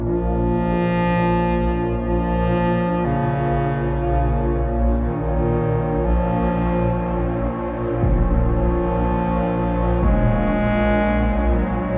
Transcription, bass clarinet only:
\new Staff \with { instrumentName = "Bass clarinet" } { \clef bass \time 4/4 \key bes \minor \tempo 4 = 60 f2 f4 des4 | des8. r16 ees4 f4. r8 | f2 aes4. ges8 | }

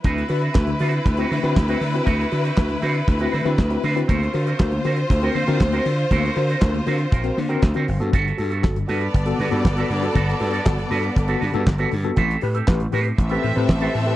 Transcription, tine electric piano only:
\new Staff \with { instrumentName = "Tine electric piano" } { \time 4/4 \key d \mixolydian \tempo 4 = 119 <d a>16 r16 <fis' b'>16 r16 <fis' b'>16 <d a>16 <fis' b'>16 r8 <c' e' fis' b'>16 <d a>16 <c' e' fis' b'>16 r16 <c' e' fis' b'>16 <d a>16 <c' e' fis' b'>16 | <d a>16 r16 <fis' b'>16 r16 <fis' b'>16 <d a>16 <fis' b'>16 r8 <c' e' fis' b'>16 <d a>16 <c' e' fis' b'>16 r16 <c' e' fis' b'>16 <d a>16 <c' e' fis' b'>16 | <d ais>16 r16 <fis' ais'>16 r16 <fis' ais'>16 <d ais>16 <fis' ais'>16 r8 <c' fis' ais'>16 <d ais>16 <c' fis' ais'>16 <d ais>16 <c' fis' ais'>16 <fis' ais'>16 r16 | <d ais>16 r16 <fis' ais'>16 r16 <fis' ais'>16 <d ais>16 <fis' ais'>16 r8 <c' fis' ais'>16 <d ais>16 <c' fis' ais'>16 r16 <c' fis' ais'>16 <g, d>16 <b fis' a'>16 |
<g, d>16 r16 <fis' a'>16 r16 <fis' a'>16 <g, d>16 <fis' a'>16 r8 <b fis' a'>16 <g, d>16 <b fis' a'>16 r16 <b fis' a'>16 <g, d>16 <b fis' a'>16 | <g, d>16 r16 <fis' a'>16 r16 <fis' a'>16 <g, d>16 <fis' a'>16 r8 <b fis' a'>16 <g, d>16 <b fis' a'>16 r16 <b fis' a'>16 <g, d>16 <b fis' a'>16 | <a, e>16 r16 <g' b'>16 r16 <g' b'>16 <a, e>16 <g' b'>16 r8 <c' g' b'>16 <a, e>16 <c' g' b'>16 r16 <c' g' b'>16 <a, e>16 <c' g' b'>16 | }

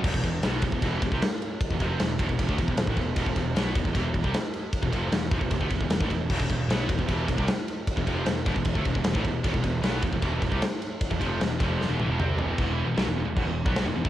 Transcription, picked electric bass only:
\new Staff \with { instrumentName = "Picked electric bass" } { \clef bass \time 4/4 \key c \lydian \tempo 4 = 153 e,,16 e,,16 e,,8 b,,8 e,,16 e,,16 e,,8 e,,16 c,16 r4 | r16 e,,16 f,,8 e,,8 e,,16 e,,16 e,,16 d,16 e,,16 e,,16 e,,16 a,,16 e,,8 | e,,16 e,,16 e,,8 b,,8 e,,16 e,,16 e,,8 e,,16 c,16 r4 | r16 e,,16 f,,8 e,,8 e,,16 e,,16 e,,16 d,16 e,,16 e,,16 e,,16 a,,16 e,,8 |
e,,16 e,,16 e,,8 b,,8 e,,16 e,,16 e,,8 e,,16 c,16 r4 | r16 e,,16 f,,8 e,,8 e,,16 e,,16 e,,16 d,16 e,,16 e,,16 e,,16 a,,16 e,,8 | e,,16 e,,16 e,,8 b,,8 e,,16 e,,16 e,,8 e,,16 c,16 r4 | r16 e,,16 f,,8 e,,8 f,,8. e,,16 a,,16 e,,16 c,8 e,,8 |
e,,8. e,,16 b,,16 e,,16 e,,16 e,,16 e,,16 e,,8 b,,8 e,,16 e,,16 d,16 | }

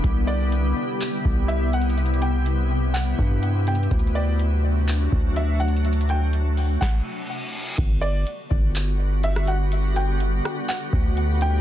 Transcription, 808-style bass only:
\new Staff \with { instrumentName = "808-style bass" } { \clef bass \time 4/4 \key g \major \tempo 4 = 124 c,4. r4 c,4.~ | c,2~ c,8 g,4. | d,2~ d,8 d,4.~ | d,2 r2 |
g,,4 r8 g,,2~ g,,8~ | g,,4. r4 d,4. | }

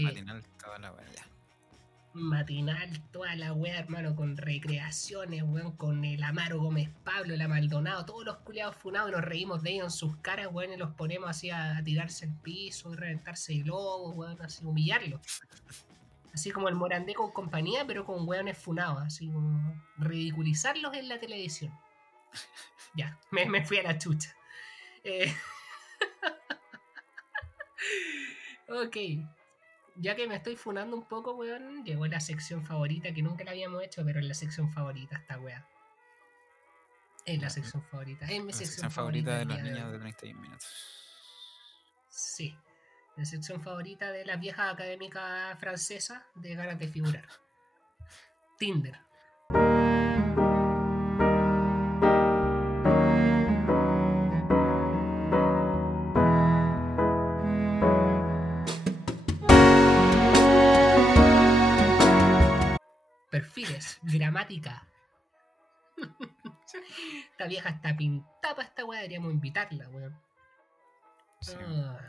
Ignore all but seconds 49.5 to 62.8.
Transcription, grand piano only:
<<
  \new Staff \with { instrumentName = "Grand piano" } { \time 4/4 \key fis \mixolydian \tempo 4 = 72 <g ais dis' ais'>4 <g ais dis' g'>4 <g ais dis' ais'>4 <g ais dis' g'>4 | <fis cis' dis' cis''>4 <fis cis' dis' b'>4 <fis cis' dis' b'>4 <fis cis' dis' b'>4 | <gis b e' b'>4 <gis b e' b'>4 <gis b e' cis''>4 r4 | <ais cis' fis'>4 <ais cis' fis'>4 <ais cis' dis'>4 <ais cis' e'>4 | }
  \new Staff \with { instrumentName = "Grand piano" } { \clef bass \time 4/4 \key fis \mixolydian ais,4. r2 r8 | dis4. r2 r8 | b,4. r2 r8 | cis4. r2 r8 | }
>>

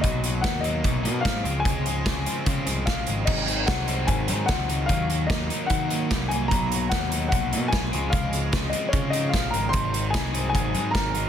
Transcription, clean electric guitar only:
\new Staff \with { instrumentName = "Clean electric guitar" } { \clef bass \time 4/4 \key aes \mixolydian \tempo 4 = 149 <b, fis ais dis'>8 <fis ais dis'>8 <b, fis ais dis'>8 <b, fis ais dis'>8 <b, fis ais dis'>8 <b, fis ais dis'>8 <b, fis ais dis'>8 <des f aes c'>8 | <des f aes c'>8 <f aes c'>8 <des f aes c'>8 <des f aes c'>8 <des f aes c'>8 <des f aes c'>8 <des f aes c'>8 <f aes c'>8 | <aes, ees ges c' ees'>8 <ges c' ees'>8 <ees ges c' ees'>8 <aes, ees ges c' ees'>8 <ees ges c' ees'>8 <aes, ees ges c' ees'>8 <ees ges c' ees'>8 <ges c' ees'>8 | <ees ges bes ees'>8 <ges bes ees'>8 <ees ges bes ees'>8 <ees ges bes ees'>8 <ees ges bes ees'>8 <ees ges bes ees'>8 <ees ges bes ees'>8 <ges bes ees'>8 |
<b, fis ais dis'>8 <fis ais dis'>8 <b, fis ais dis'>8 <b, fis ais dis'>8 <b, ais dis'>8 <b, fis ais dis'>8 <b, ais dis'>8 <des f aes c'>8 | <des f aes c'>8 <f aes c'>8 <des f aes c'>8 <des f aes c'>8 <des f aes c'>8 <des f aes c'>8 <des f aes c'>8 <f aes c'>8 | <aes, ees ges c' ees'>8 <ges c' ees'>8 <ees ges c' ees'>8 <aes, ees ges c' ees'>8 <ees ges c' ees'>8 <aes, ees ges c' ees'>8 <ees ges c' ees'>8 <ges c' ees'>8 | }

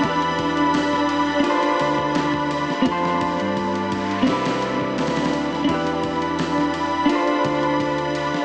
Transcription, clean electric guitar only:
\new Staff \with { instrumentName = "Clean electric guitar" } { \time 4/4 \key e \phrygian \tempo 4 = 85 <d' e' g' b'>2 <d' f' a' c''>2 | <c' f' a' c''>2 <c' e' g' b'>2 | <d' e' g' b'>2 <d' f' a' c''>2 | }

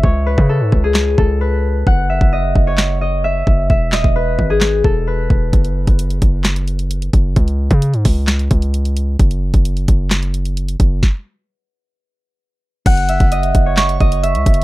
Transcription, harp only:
\new Staff \with { instrumentName = "Harp" } { \time 4/4 \key fis \dorian \tempo 4 = 131 cis''8 b'8 a'8. gis'8. a'8 b'4 | fis''8 e''8 dis''8. cis''8. dis''8 e''8 r8 | e''8 dis''8 b'8. gis'8. a'8 b'4 | r1 |
r1 | r1 | r1 | fis''8 e''8 dis''8. cis''8. dis''8 e''8 r8 | }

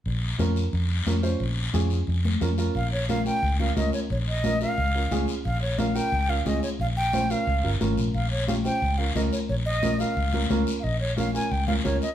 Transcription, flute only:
\new Staff \with { instrumentName = "Flute" } { \time 4/4 \key bes \dorian \tempo 4 = 178 r1 | r1 | f''8 des''8 f''8 g''4 f''8 ees''8 des''8 | des''8 ees''4 f''2 r8 |
f''8 des''8 f''8 g''4 f''8 ees''8 des''8 | f''8 g''4 f''4~ f''16 r4 r16 | f''8 des''8 f''8 g''4 f''8 ees''8 des''8 | des''8 ees''4 f''2 r16. f''32 |
ees''8 des''8 f''8 aes''8 g''8 f''8 des''8 ees''8 | }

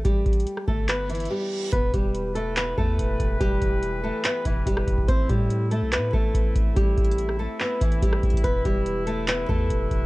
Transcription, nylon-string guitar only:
\new Staff \with { instrumentName = "Nylon-string guitar" } { \time 4/4 \key e \minor \tempo 4 = 143 <g g'>4. <a a'>8 <b b'>8 <e e'>8 <g g'>4 | <b b'>8 <g g'>4 <a a'>8 <b b'>8 <a a'>4. | <g g'>4. <a a'>8 <b b'>8 <e e'>8 <g g'>4 | <c' c''>8 <g g'>4 <a a'>8 <b b'>8 <a a'>4. |
<g g'>4. <a a'>8 <b b'>8 <e e'>8 <g g'>4 | <b b'>8 <g g'>4 <a a'>8 <b b'>8 <a a'>4. | }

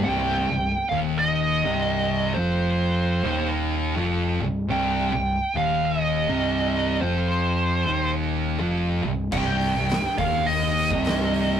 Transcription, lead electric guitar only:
\new Staff \with { instrumentName = "Lead electric guitar" } { \time 4/4 \key c \minor \tempo 4 = 103 g''4. f''8 ees''2 | c''2 r2 | g''4. f''8 ees''2 | c''2 r2 |
g''4. f''8 ees''2 | }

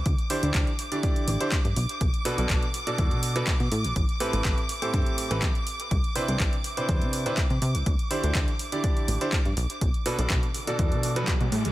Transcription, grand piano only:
\new Staff \with { instrumentName = "Grand piano" } { \time 4/4 \key b \phrygian \tempo 4 = 123 r8 <d d' e' g' c''>16 <d d' e' g' c''>8 r8 <d d' e' g' d''>16 <d d' e' g' d''>8. <d d' e' g' c''>16 r4 | r8 <b, d' fis' a' b'>16 <b, d' fis' a' b'>8 r8 <b, d' fis' a' d''>16 <b, d' fis' a' d''>8. <b, d' fis' a' b'>16 r4 | r8 <a, c' g' a' b'>16 <a, c' g' a' b'>8 r8 <a, c' g' a' c''>16 <c' g' c''>8. <a, c' g' a' b'>16 r4 | r8 <c d' e' b' c''>16 <c d' e' b' c''>8 r8 <c d' e' b' c''>16 <c d' e' b' c''>8. <c d' e' b' c''>16 r4 |
r8 <d d' e' g' c''>16 <d d' e' g' c''>8 r8 <d d' e' g' d''>16 <d d' e' g' d''>8. <d d' e' g' c''>16 r4 | r8 <b, d' fis' a' b'>16 <b, d' fis' a' b'>8 r8 <b, d' fis' a' d''>16 <b, d' fis' a' d''>8. <b, d' fis' a' b'>16 r4 | }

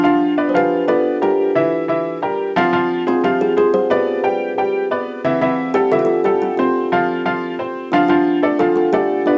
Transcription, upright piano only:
\new Staff \with { instrumentName = "Upright piano" } { \time 4/4 \key c \major \tempo 4 = 179 <f f' f''>4 <b b' d''>8 <f f' f''>4 <b b' d''>4 <g g' bes'>8~ | <g g' bes'>8 <e e' e''>4 <e e' e''>4 <g g' bes'>4 <f f' f''>8 | <f f' f''>4 <aes aes' c''>8 <f f' f''>4 <aes aes' c''>4 <b b' d''>8~ | <b b' d''>8 <g g' g''>4 <g g' g''>4 <b b' d''>4 <e e' e''>8 |
<e e' e''>4 <g g' a'>8 <e e' e''>4 <g g' a'>4 <c' c''>8~ | <c' c''>8 <f f' f''>4 <f f' f''>4 <c' c''>4 <f f' f''>8 | <f f' f''>4 <a a' d''>8 <f f' f''>4 <a a' d''>4 <b b' d''>8 | }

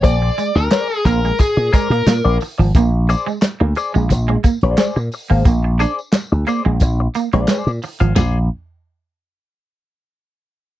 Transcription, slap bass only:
\new Staff \with { instrumentName = "Slap bass" } { \clef bass \time 4/4 \key bes \mixolydian \tempo 4 = 89 bes,,8 r16 d,16 r8 bes,,8 r16 bes,16 r16 bes,16 bes,16 bes,,16 r16 aes,,16 | bes,,8. r8 d,16 r16 bes,,16 bes,,8 r16 bes,,16 r16 bes,16 r16 aes,,16 | bes,,8. r8 d,16 r16 bes,,16 bes,,8 r16 bes,,16 r16 bes,16 r16 aes,,16 | bes,,8 r2. r8 | }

